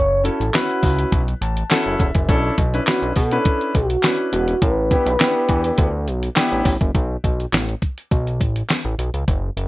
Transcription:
0.00 0.30 F#1 loud
0.00 0.22 C#5 loud
0.24 0.41 C#4 medium
0.24 0.42 E4 medium
0.24 0.42 F#4 medium
0.24 0.42 A4 medium
0.24 0.55 A4 loud
0.24 closed hi-hat medium
0.40 0.51 A1 medium
0.40 closed hi-hat medium
0.54 1.19 C#4 loud
0.54 1.19 E4 medium
0.54 1.12 F#4 medium
0.54 1.19 F#4 medium
0.54 1.20 B4 loud
0.54 snare loud
0.54 clap medium
0.54 closed hi-hat medium
0.70 closed hi-hat soft
0.83 1.05 C#2 loud
0.83 kick loud
0.83 open hi-hat medium
0.99 closed hi-hat medium
1.12 1.34 B1 loud
1.12 kick loud
1.12 closed hi-hat medium
1.28 closed hi-hat soft
1.41 1.64 A1 loud
1.41 1.69 A5 medium
1.41 closed hi-hat medium
1.57 closed hi-hat medium
1.70 2.03 C#4 loud
1.70 2.03 E4 loud
1.70 2.03 F#4 loud
1.70 2.03 A4 loud
1.70 1.98 F#5 medium
1.70 snare loud
1.70 clap loud
1.70 closed hi-hat loud
1.86 1.96 F#1 loud
1.99 2.11 E1 loud
1.99 2.27 E5 medium
1.99 kick medium
1.99 closed hi-hat medium
2.15 2.30 F#1 medium
2.15 kick loud
2.15 closed hi-hat medium
2.28 2.51 B1 loud
2.28 2.53 C#4 loud
2.28 2.54 D4 medium
2.28 2.54 E4 loud
2.28 2.54 A4 loud
2.28 kick loud
2.28 closed hi-hat medium
2.58 2.80 B1 loud
2.58 kick loud
2.58 closed hi-hat medium
2.74 2.81 C#4 medium
2.74 2.81 D4 medium
2.74 2.81 E4 medium
2.74 2.82 B4 medium
2.74 closed hi-hat medium
2.87 3.12 C#4 medium
2.87 3.12 D4 medium
2.87 3.12 E4 medium
2.87 3.01 F#4 medium
2.87 3.12 B4 medium
2.87 snare loud
2.87 clap medium
2.87 closed hi-hat medium
3.02 3.13 B1 loud
3.02 closed hi-hat soft
3.16 3.38 B2 loud
3.16 3.71 A4 loud
3.16 kick medium
3.16 open hi-hat medium
3.31 3.72 C#4 medium
3.31 3.72 D4 medium
3.31 3.72 E4 medium
3.31 3.72 B4 loud
3.31 closed hi-hat medium
3.45 kick loud
3.45 closed hi-hat medium
3.61 closed hi-hat soft
3.75 3.97 B1 loud
3.75 4.29 F#4 loud
3.75 kick medium
3.75 closed hi-hat medium
3.90 closed hi-hat medium
4.03 4.53 C#4 medium
4.03 4.53 D4 medium
4.03 4.53 E4 medium
4.03 4.53 B4 medium
4.03 snare loud
4.03 clap loud
4.03 closed hi-hat loud
4.33 4.55 E1 loud
4.33 4.60 F#4 medium
4.33 closed hi-hat medium
4.48 closed hi-hat medium
4.62 4.96 A1 loud
4.62 6.33 B4 loud
4.62 kick loud
4.62 closed hi-hat medium
4.91 5.08 B3 medium
4.91 5.08 D4 medium
4.91 5.08 E4 medium
4.91 5.08 G4 medium
4.91 kick loud
4.91 closed hi-hat medium
5.06 5.17 B1 medium
5.06 closed hi-hat medium
5.20 5.85 B3 medium
5.20 5.27 C#4 medium
5.20 5.86 E4 medium
5.20 5.86 G4 loud
5.20 snare loud
5.20 clap medium
5.20 closed hi-hat medium
5.27 5.89 D4 medium
5.49 5.71 E2 loud
5.49 kick loud
5.49 closed hi-hat medium
5.64 closed hi-hat medium
5.78 6.09 D2 loud
5.78 kick loud
5.78 closed hi-hat medium
6.07 6.30 B1 medium
6.07 closed hi-hat medium
6.23 closed hi-hat medium
6.36 6.69 B3 loud
6.36 6.69 D4 medium
6.36 6.69 E4 loud
6.36 6.69 G4 loud
6.36 snare loud
6.36 clap loud
6.36 closed hi-hat loud
6.52 6.62 A1 medium
6.52 closed hi-hat soft
6.65 6.77 A1 loud
6.65 kick medium
6.65 open hi-hat medium
6.81 6.91 F#1 medium
6.81 kick medium
6.81 closed hi-hat medium
6.95 7.17 B1 loud
6.95 kick loud
6.95 closed hi-hat medium
7.24 7.46 B1 medium
7.24 kick medium
7.24 closed hi-hat medium
7.40 closed hi-hat medium
7.53 7.75 A1 medium
7.53 snare loud
7.53 clap medium
7.53 closed hi-hat medium
7.69 closed hi-hat soft
7.82 kick medium
7.82 closed hi-hat medium
7.98 closed hi-hat soft
8.11 8.42 B1 medium
8.11 kick loud
8.11 closed hi-hat medium
8.27 closed hi-hat soft
8.40 8.63 A1 medium
8.40 kick medium
8.40 closed hi-hat medium
8.56 closed hi-hat medium
8.70 snare loud
8.70 clap medium
8.70 closed hi-hat medium
8.85 8.95 A1 medium
8.99 9.10 B1 medium
8.99 closed hi-hat medium
9.14 9.24 C#2 medium
9.14 closed hi-hat soft
9.28 9.50 F#1 loud
9.28 kick loud
9.28 closed hi-hat medium
9.57 9.67 F#1 loud
9.57 closed hi-hat medium

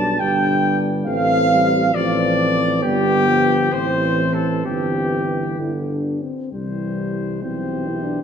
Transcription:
0.00 0.21 B1 medium
0.00 0.16 G3 medium
0.00 0.16 D4 medium
0.00 0.18 A5 medium
0.00 0.21 A5 medium
0.19 1.06 G1 medium
0.19 1.08 G3 medium
0.19 1.05 D4 medium
0.19 0.78 G5 medium
0.19 0.80 G5 medium
1.06 1.93 A1 medium
1.06 1.52 A3 medium
1.06 1.93 C4 medium
1.06 1.91 F5 medium
1.06 1.96 F5 loud
1.50 1.96 G3 medium
1.94 2.85 A1 medium
1.94 2.82 F3 medium
1.94 2.84 C4 medium
1.94 2.85 D5 medium
1.94 2.82 D5 loud
2.83 3.72 G1 medium
2.83 3.29 G3 medium
2.83 3.71 B3 medium
2.83 3.74 G4 loud
2.83 3.72 G4 medium
3.27 3.74 F3 medium
3.72 4.66 A1 medium
3.72 4.64 E3 medium
3.72 4.63 C4 medium
3.72 4.35 C5 medium
4.34 4.65 A4 medium
4.34 4.67 A4 medium
4.65 5.58 G1 medium
4.65 5.61 E3 medium
4.65 5.41 C4 medium
4.65 5.57 G4 medium
4.65 5.59 G4 medium
5.58 6.20 G1 medium
5.58 6.22 D3 medium
5.58 5.73 E4 medium
5.91 6.24 D4 soft
6.22 6.52 C4 soft
6.52 7.44 C2 soft
6.52 7.39 E3 soft
6.52 7.44 G3 medium
6.52 7.39 C5 soft
7.42 8.23 B1 soft
7.42 8.23 E3 soft
7.42 7.90 C4 soft
7.42 8.23 G4 soft
7.42 8.23 C5 soft
7.88 8.05 E4 soft
8.03 8.23 D4 soft

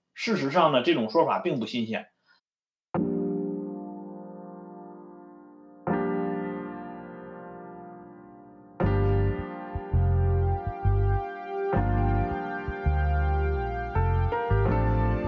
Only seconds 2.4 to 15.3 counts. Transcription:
2.94 5.84 F3 medium
2.94 5.85 G3 medium
2.94 5.86 A#3 medium
2.99 5.87 D4 medium
2.99 5.88 G4 medium
5.87 8.77 F3 medium
5.87 8.78 G3 medium
5.87 8.79 A#3 medium
5.92 8.79 D4 medium
5.92 8.80 G4 medium
8.80 9.27 G1 loud
8.80 11.70 F3 medium
8.80 11.71 G3 medium
8.80 11.71 A#3 medium
8.80 14.64 G4 medium
8.80 14.64 F5 medium
8.80 14.64 G5 medium
8.84 11.72 D4 medium
8.84 11.73 G4 medium
9.38 muted fingered electric bass stroke soft
9.75 muted fingered electric bass stroke soft
9.93 10.52 F1 medium
10.66 muted fingered electric bass stroke soft
10.84 11.14 G1 medium
11.73 12.20 G1 medium
11.73 14.63 F3 medium
11.73 14.63 G3 medium
11.73 14.64 A#3 medium
11.77 14.65 D4 medium
11.77 14.66 F4 medium
12.31 muted fingered electric bass stroke soft
12.67 muted fingered electric bass stroke soft
12.86 13.59 D2 medium
13.59 13.88 A#1 medium
13.95 14.25 F1 medium
13.95 14.30 A4 medium
14.32 14.49 A#4 medium
14.50 14.65 G#1 medium
14.50 14.85 G4 medium
14.65 15.13 A1 loud
14.65 15.27 F3 medium
14.65 15.27 A3 medium
14.65 15.27 C4 medium
14.65 15.27 F4 medium
14.65 15.27 D5 medium
14.65 15.27 A5 medium
14.70 15.27 D4 medium
14.70 15.27 A4 medium
15.24 muted fingered electric bass stroke soft

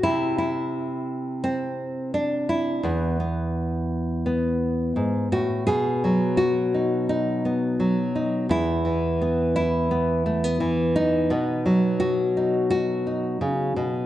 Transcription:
0.03 2.80 C3 medium
0.03 0.37 E4 loud
0.38 2.14 E4 medium
1.44 2.14 C4 medium
2.14 2.84 D4 medium
2.49 5.32 E4 medium
2.83 4.96 E2 medium
2.83 3.19 B3 soft
3.20 4.25 B3 soft
4.26 5.63 B3 soft
4.96 5.32 G#2 medium
5.32 5.67 A2 medium
5.32 5.66 F#4 medium
5.67 8.50 B2 medium
5.67 6.37 G#4 loud
6.04 7.78 F#3 medium
6.37 7.79 F#4 medium
6.74 7.08 D#4 soft
7.09 8.14 D#4 medium
7.45 9.21 B3 soft
7.80 8.46 F#3 medium
8.15 8.46 D#4 soft
8.49 11.30 E2 medium
8.49 9.55 E4 loud
8.85 10.59 E3 medium
9.21 9.90 B3 soft
9.56 11.31 E4 medium
9.91 10.25 B3 soft
10.26 10.44 A3 soft
10.44 11.30 B3 soft
10.60 11.30 E3 medium
10.96 12.36 D#4 medium
11.30 13.41 B2 medium
11.30 14.05 B3 medium
11.66 14.05 F#3 medium
12.00 12.69 F#4 medium
12.37 13.05 D#4 soft
12.70 14.05 F#4 medium
13.07 14.05 D#4 soft
13.41 13.76 C#3 medium
13.76 14.05 B2 medium

